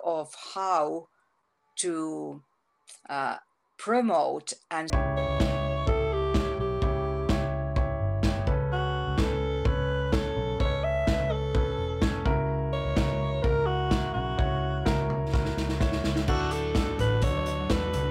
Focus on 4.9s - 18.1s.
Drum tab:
CC |----------------|----------------|----------------|----------------|
HH |----------------|----------------|----------------|----------------|
SD |----o-------o---|----o-------o---|----o-------o---|----o-------o---|
FT |----------------|----------------|----------------|----------------|
BD |o---o---o---o---|o---o---o---o-o-|----o---o---o---|o---o---o---o-o-|

CC |----------------|----------------|x---------------|
HH |----------------|----------------|--x-x-x-x-x-x-x-|
SD |----o-------o---|----o---oooooooo|----o-------o---|
FT |----------------|------o---------|------o-------o-|
BD |----o---o---o---|o---o---o---o---|o---o---o---o---|